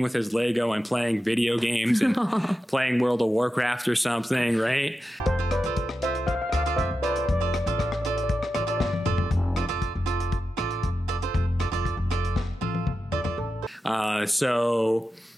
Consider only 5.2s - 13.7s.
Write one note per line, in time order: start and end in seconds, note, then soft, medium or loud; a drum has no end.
5.26 5.58 F1 loud
5.26 5.50 A4 medium
5.26 5.53 C5 loud
5.26 kick loud
5.26 closed hi-hat medium
5.39 5.54 F4 medium
5.39 5.54 A4 medium
5.39 5.55 C5 medium
5.51 5.99 B4 medium
5.51 5.99 D5 medium
5.51 cross-stick medium
5.51 closed hi-hat medium
5.64 6.37 C2 medium
5.64 5.88 F4 medium
5.64 5.88 A4 medium
5.64 5.88 C5 medium
5.64 closed hi-hat medium
5.77 kick loud
5.77 closed hi-hat medium
5.89 cross-stick medium
6.02 6.33 F4 medium
6.02 6.34 A4 medium
6.02 6.14 C5 medium
6.02 6.34 C5 medium
6.02 6.14 E5 medium
6.02 closed hi-hat medium
6.15 closed hi-hat medium
6.27 6.34 C5 medium
6.27 6.33 F5 medium
6.27 kick loud
6.27 closed hi-hat medium
6.35 6.40 F5 medium
6.42 6.48 F5 medium
6.49 6.73 D2 medium
6.49 6.61 F4 medium
6.49 6.56 F5 medium
6.49 cross-stick medium
6.49 closed hi-hat medium
6.54 6.61 A4 medium
6.54 6.61 D5 medium
6.54 6.62 F5 medium
6.63 6.89 F4 medium
6.63 6.89 A4 medium
6.63 6.89 D5 medium
6.63 6.72 F5 medium
6.63 closed hi-hat medium
6.77 6.89 F1 loud
6.77 7.01 C5 medium
6.77 7.04 E5 medium
6.77 kick medium
6.77 closed hi-hat medium
6.91 7.22 C2 medium
7.02 7.26 F4 medium
7.02 7.26 A4 medium
7.02 7.10 B4 medium
7.02 7.26 C5 medium
7.02 7.09 D5 medium
7.02 closed hi-hat medium
7.10 7.17 D5 medium
7.16 7.25 D5 medium
7.16 closed hi-hat medium
7.26 7.60 F1 loud
7.26 7.31 D5 medium
7.26 kick loud
7.26 closed hi-hat medium
7.32 7.40 D5 medium
7.41 7.56 F4 medium
7.41 7.56 A4 medium
7.41 7.47 D5 medium
7.41 7.57 D5 medium
7.48 7.55 D5 soft
7.54 7.63 D5 soft
7.54 cross-stick medium
7.54 closed hi-hat medium
7.64 8.39 A1 medium
7.64 7.90 F4 medium
7.64 7.90 A4 medium
7.64 7.70 D5 soft
7.64 7.90 F5 medium
7.64 closed hi-hat medium
7.71 7.77 D5 soft
7.79 7.85 D5 medium
7.79 kick medium
7.79 cross-stick medium
7.79 closed hi-hat medium
7.86 7.93 D5 soft
7.92 8.01 D5 medium
7.92 cross-stick medium
8.02 8.35 F4 medium
8.02 8.36 A4 medium
8.02 8.09 D5 soft
8.02 closed hi-hat medium
8.06 8.36 D5 medium
8.06 8.15 D5 medium
8.17 8.22 D5 soft
8.17 closed hi-hat medium
8.23 8.31 D5 medium
8.29 8.38 D5 medium
8.29 kick loud
8.29 closed hi-hat medium
8.39 8.46 D5 medium
8.39 cross-stick medium
8.47 8.53 D5 soft
8.54 8.78 A1 medium
8.54 8.63 F4 medium
8.54 8.63 A4 medium
8.54 8.61 D5 medium
8.54 8.63 D5 medium
8.54 cross-stick medium
8.54 closed hi-hat medium
8.62 8.69 D5 medium
8.67 8.90 F4 medium
8.67 8.90 A4 medium
8.67 8.91 D5 medium
8.67 8.77 D5 medium
8.67 closed hi-hat medium
8.78 9.03 G1 medium
8.78 8.83 D5 medium
8.78 kick medium
8.78 snare medium
8.85 8.91 D5 medium
8.93 high tom medium
9.05 9.29 F1 medium
9.05 9.28 F4 medium
9.05 9.28 A4 medium
9.05 9.29 D5 loud
9.05 mid tom medium
9.18 floor tom loud
9.31 9.62 F1 loud
9.31 kick loud
9.31 closed hi-hat medium
9.56 9.64 F4 medium
9.56 9.64 A4 medium
9.56 9.64 D5 medium
9.56 cross-stick medium
9.56 closed hi-hat medium
9.69 9.90 F1 medium
9.69 9.92 F4 loud
9.69 9.92 A4 medium
9.69 9.92 D5 medium
9.69 closed hi-hat medium
9.82 kick medium
9.82 closed hi-hat medium
9.95 10.47 F1 medium
10.06 10.37 F4 medium
10.06 10.37 A4 medium
10.06 10.37 D5 medium
10.06 closed hi-hat medium
10.20 closed hi-hat medium
10.32 kick loud
10.32 closed hi-hat medium
10.57 10.79 A1 medium
10.57 10.88 F4 medium
10.57 10.88 A4 medium
10.57 10.88 D5 medium
10.57 cross-stick medium
10.57 closed hi-hat medium
10.71 closed hi-hat medium
10.83 11.25 F1 medium
10.83 kick medium
10.83 closed hi-hat medium
11.08 11.16 F4 medium
11.08 11.16 A4 medium
11.08 11.16 D5 loud
11.08 closed hi-hat medium
11.22 11.45 F4 medium
11.22 11.45 A4 medium
11.22 11.45 C5 medium
11.22 closed hi-hat medium
11.34 11.66 F1 loud
11.34 kick loud
11.34 closed hi-hat medium
11.60 11.67 F4 medium
11.60 11.67 A4 medium
11.60 11.68 D5 medium
11.60 cross-stick medium
11.60 closed hi-hat medium
11.72 11.93 F1 medium
11.72 11.95 F4 medium
11.72 11.95 A4 medium
11.72 11.95 D5 loud
11.72 closed hi-hat medium
11.85 kick medium
11.85 closed hi-hat medium
11.97 12.50 F1 medium
12.10 12.41 F4 medium
12.10 12.41 A4 medium
12.10 12.41 D5 medium
12.10 cross-stick medium
12.10 closed hi-hat medium
12.25 closed hi-hat medium
12.36 kick loud
12.36 snare medium
12.61 12.82 A1 medium
12.61 12.91 F4 medium
12.61 12.92 A4 medium
12.61 12.92 F5 medium
12.61 high tom medium
12.75 high tom medium
12.87 13.29 G1 medium
12.87 kick medium
12.87 mid tom medium
13.12 13.19 F4 medium
13.12 13.20 A4 medium
13.12 13.38 D5 medium
13.12 13.20 D5 medium
13.12 floor tom medium
13.24 13.37 F4 medium
13.24 13.37 A4 medium
13.24 13.37 D5 medium
13.24 floor tom medium
13.38 13.67 A1 medium
13.38 13.63 A4 medium
13.62 13.67 E4 medium
13.62 13.67 A4 soft
13.62 13.67 A4 medium
13.62 13.67 C5 medium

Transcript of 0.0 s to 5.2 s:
with his Lego and playing video games and playing World of Warcraft or something. Right.